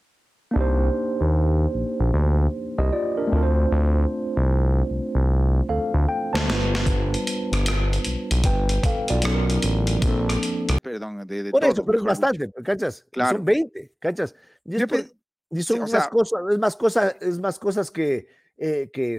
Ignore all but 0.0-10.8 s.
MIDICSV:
0, 0, Header, 1, 4, 480
1, 0, Start_track
1, 0, Tempo, 789474
1, 333, Time_signature, 4, 2, 24, 8
1, 6557, End_track
2, 0, Start_track
2, 0, Title_t, "Tine electric piano"
2, 0, Program_c, 0, 4
2, 311, Note_on_c, 0, 58, 59
2, 325, Note_on_c, 0, 62, 53
2, 338, Note_on_c, 0, 63, 52
2, 352, Note_on_c, 0, 67, 52
2, 368, Note_on_c, 0, 72, 64
2, 437, Control_c, 0, 64, 127
2, 1270, Note_off_c, 0, 62, 0
2, 1276, Note_off_c, 0, 63, 0
2, 1283, Note_off_c, 0, 67, 0
2, 1291, Note_off_c, 0, 72, 0
2, 1692, Note_on_c, 0, 75, 55
2, 1696, Note_on_c, 0, 67, 45
2, 1772, Note_off_c, 0, 75, 0
2, 1774, Note_off_c, 0, 67, 0
2, 1778, Note_on_c, 0, 74, 55
2, 1781, Note_on_c, 0, 65, 47
2, 1921, Note_off_c, 0, 74, 0
2, 1922, Note_off_c, 0, 65, 0
2, 1930, Note_on_c, 0, 70, 51
2, 1935, Note_on_c, 0, 62, 44
2, 1977, Note_off_c, 0, 58, 0
2, 1989, Note_on_c, 0, 57, 57
2, 2003, Note_on_c, 0, 60, 52
2, 2010, Note_off_c, 0, 62, 0
2, 2017, Note_on_c, 0, 62, 47
2, 2021, Control_c, 0, 64, 0
2, 2033, Note_on_c, 0, 65, 46
2, 2039, Note_off_c, 0, 70, 0
2, 2046, Note_on_c, 0, 70, 51
2, 2080, Note_off_c, 0, 70, 0
2, 2084, Note_on_c, 0, 72, 61
2, 2133, Control_c, 0, 64, 127
2, 3416, Note_off_c, 0, 57, 0
2, 3423, Note_off_c, 0, 60, 0
2, 3430, Note_off_c, 0, 62, 0
2, 3438, Note_off_c, 0, 65, 0
2, 3461, Note_on_c, 0, 77, 54
2, 3464, Note_off_c, 0, 72, 0
2, 3465, Note_on_c, 0, 69, 46
2, 3685, Note_off_c, 0, 77, 0
2, 3687, Note_off_c, 0, 69, 0
2, 3700, Note_on_c, 0, 79, 52
2, 3842, Note_off_c, 0, 79, 0
2, 3848, Note_on_c, 0, 81, 49
2, 3853, Note_on_c, 0, 72, 43
2, 3911, Note_on_c, 0, 55, 54
2, 3925, Note_on_c, 0, 59, 49
2, 3939, Control_c, 0, 64, 0
2, 3939, Note_on_c, 0, 62, 51
2, 3954, Note_on_c, 0, 65, 51
2, 3967, Note_on_c, 0, 71, 61
2, 4058, Control_c, 0, 64, 127
2, 4075, Note_off_c, 0, 81, 0
2, 4077, Note_off_c, 0, 72, 0
2, 5120, Note_off_c, 0, 65, 0
2, 5126, Note_off_c, 0, 71, 0
2, 5142, Note_on_c, 0, 79, 52
2, 5143, Note_on_c, 0, 71, 44
2, 5365, Note_off_c, 0, 79, 0
2, 5366, Note_off_c, 0, 71, 0
2, 5384, Note_on_c, 0, 77, 61
2, 5387, Note_on_c, 0, 69, 47
2, 5524, Note_off_c, 0, 77, 0
2, 5526, Note_off_c, 0, 69, 0
2, 5533, Note_on_c, 0, 74, 49
2, 5537, Note_on_c, 0, 65, 46
2, 5578, Note_off_c, 0, 55, 0
2, 5585, Note_off_c, 0, 59, 0
2, 5591, Note_off_c, 0, 62, 0
2, 5610, Note_on_c, 0, 54, 62
2, 5617, Note_on_c, 0, 59, 55
2, 5621, Control_c, 0, 64, 0
2, 5623, Note_on_c, 0, 61, 57
2, 5630, Note_on_c, 0, 63, 57
2, 5638, Note_on_c, 0, 69, 57
2, 5676, Note_off_c, 0, 69, 0
2, 5678, Note_on_c, 0, 70, 64
2, 5720, Control_c, 0, 64, 127
2, 5757, Note_off_c, 0, 74, 0
2, 5760, Note_off_c, 0, 65, 0
2, 6074, Note_on_c, 0, 53, 60
2, 6088, Note_on_c, 0, 58, 55
2, 6091, Note_off_c, 0, 54, 0
2, 6095, Note_off_c, 0, 59, 0
2, 6098, Note_off_c, 0, 61, 0
2, 6101, Note_off_c, 0, 63, 0
2, 6101, Control_c, 0, 64, 0
2, 6102, Note_on_c, 0, 60, 55
2, 6116, Note_on_c, 0, 62, 58
2, 6125, Note_off_c, 0, 70, 0
2, 6129, Note_on_c, 0, 69, 67
2, 6203, Control_c, 0, 64, 127
2, 6557, Note_off_c, 0, 53, 0
2, 6557, Note_off_c, 0, 58, 0
2, 6557, Note_off_c, 0, 60, 0
2, 6557, Note_off_c, 0, 62, 0
2, 6557, Note_off_c, 0, 69, 0
2, 6557, End_track
3, 0, Start_track
3, 0, Title_t, "Analog synth bass"
3, 0, Program_c, 1, 38
3, 338, Note_on_c, 1, 36, 85
3, 543, Note_off_c, 1, 36, 0
3, 733, Note_on_c, 1, 39, 72
3, 1012, Note_off_c, 1, 39, 0
3, 1059, Note_on_c, 1, 34, 41
3, 1119, Note_off_c, 1, 34, 0
3, 1212, Note_on_c, 1, 34, 71
3, 1285, Note_off_c, 1, 34, 0
3, 1299, Note_on_c, 1, 38, 90
3, 1504, Note_off_c, 1, 38, 0
3, 1692, Note_on_c, 1, 36, 74
3, 1764, Note_off_c, 1, 36, 0
3, 2019, Note_on_c, 1, 38, 83
3, 2223, Note_off_c, 1, 38, 0
3, 2258, Note_on_c, 1, 38, 98
3, 2463, Note_off_c, 1, 38, 0
3, 2654, Note_on_c, 1, 36, 87
3, 2933, Note_off_c, 1, 36, 0
3, 2980, Note_on_c, 1, 36, 46
3, 3039, Note_off_c, 1, 36, 0
3, 3130, Note_on_c, 1, 36, 76
3, 3410, Note_off_c, 1, 36, 0
3, 3458, Note_on_c, 1, 38, 40
3, 3518, Note_off_c, 1, 38, 0
3, 3610, Note_on_c, 1, 38, 83
3, 3683, Note_off_c, 1, 38, 0
3, 3850, Note_on_c, 1, 38, 77
3, 3938, Note_on_c, 1, 31, 86
3, 3947, Note_off_c, 1, 38, 0
3, 4350, Note_off_c, 1, 31, 0
3, 4570, Note_on_c, 1, 31, 93
3, 4851, Note_off_c, 1, 31, 0
3, 4900, Note_on_c, 1, 35, 43
3, 4960, Note_off_c, 1, 35, 0
3, 5051, Note_on_c, 1, 35, 79
3, 5124, Note_off_c, 1, 35, 0
3, 5133, Note_on_c, 1, 31, 88
3, 5340, Note_off_c, 1, 31, 0
3, 5533, Note_on_c, 1, 35, 76
3, 5605, Note_off_c, 1, 35, 0
3, 5618, Note_on_c, 1, 35, 85
3, 5823, Note_off_c, 1, 35, 0
3, 5859, Note_on_c, 1, 33, 80
3, 6063, Note_off_c, 1, 33, 0
3, 6097, Note_on_c, 1, 34, 98
3, 6302, Note_off_c, 1, 34, 0
3, 6496, Note_on_c, 1, 36, 85
3, 6557, Note_off_c, 1, 36, 0
3, 6557, End_track
4, 0, Start_track
4, 0, Title_t, "Drums"
4, 3863, Note_on_c, 9, 38, 64
4, 3924, Note_off_c, 9, 38, 0
4, 3950, Note_on_c, 9, 38, 77
4, 4011, Note_off_c, 9, 38, 0
4, 4104, Note_on_c, 9, 38, 68
4, 4165, Note_off_c, 9, 38, 0
4, 4172, Note_on_c, 9, 36, 89
4, 4174, Note_on_c, 9, 42, 73
4, 4233, Note_off_c, 9, 36, 0
4, 4234, Note_off_c, 9, 42, 0
4, 4342, Note_on_c, 9, 42, 40
4, 4402, Note_off_c, 9, 42, 0
4, 4421, Note_on_c, 9, 42, 53
4, 4482, Note_off_c, 9, 42, 0
4, 4578, Note_on_c, 9, 42, 44
4, 4583, Note_on_c, 9, 37, 30
4, 4639, Note_off_c, 9, 42, 0
4, 4644, Note_off_c, 9, 37, 0
4, 4658, Note_on_c, 9, 42, 76
4, 4672, Note_on_c, 9, 37, 82
4, 4718, Note_off_c, 9, 42, 0
4, 4732, Note_off_c, 9, 37, 0
4, 4822, Note_on_c, 9, 42, 37
4, 4882, Note_off_c, 9, 42, 0
4, 4891, Note_on_c, 9, 42, 55
4, 4952, Note_off_c, 9, 42, 0
4, 5052, Note_on_c, 9, 42, 46
4, 5113, Note_off_c, 9, 42, 0
4, 5129, Note_on_c, 9, 42, 66
4, 5130, Note_on_c, 9, 36, 66
4, 5190, Note_off_c, 9, 42, 0
4, 5191, Note_off_c, 9, 36, 0
4, 5285, Note_on_c, 9, 42, 35
4, 5346, Note_off_c, 9, 42, 0
4, 5371, Note_on_c, 9, 36, 72
4, 5372, Note_on_c, 9, 42, 57
4, 5431, Note_off_c, 9, 36, 0
4, 5433, Note_off_c, 9, 42, 0
4, 5521, Note_on_c, 9, 42, 45
4, 5582, Note_off_c, 9, 42, 0
4, 5605, Note_on_c, 9, 42, 65
4, 5625, Note_on_c, 9, 37, 94
4, 5666, Note_off_c, 9, 42, 0
4, 5686, Note_off_c, 9, 37, 0
4, 5774, Note_on_c, 9, 42, 40
4, 5835, Note_off_c, 9, 42, 0
4, 5852, Note_on_c, 9, 42, 53
4, 5913, Note_off_c, 9, 42, 0
4, 6001, Note_on_c, 9, 42, 40
4, 6062, Note_off_c, 9, 42, 0
4, 6092, Note_on_c, 9, 36, 93
4, 6092, Note_on_c, 9, 42, 71
4, 6153, Note_off_c, 9, 36, 0
4, 6153, Note_off_c, 9, 42, 0
4, 6259, Note_on_c, 9, 37, 27
4, 6261, Note_on_c, 9, 42, 42
4, 6319, Note_off_c, 9, 37, 0
4, 6322, Note_off_c, 9, 42, 0
4, 6341, Note_on_c, 9, 42, 52
4, 6402, Note_off_c, 9, 42, 0
4, 6497, Note_on_c, 9, 42, 39
4, 6503, Note_on_c, 9, 37, 33
4, 6557, Note_off_c, 9, 37, 0
4, 6557, Note_off_c, 9, 42, 0
4, 6557, End_track
0, 0, End_of_file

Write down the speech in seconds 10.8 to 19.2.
perdón. De, Por eso, pero es bastante, ¿cachas? Claro. Son 20, ¿cachas? Y y son más cosas, es más cosas, es más cosas que, eh, que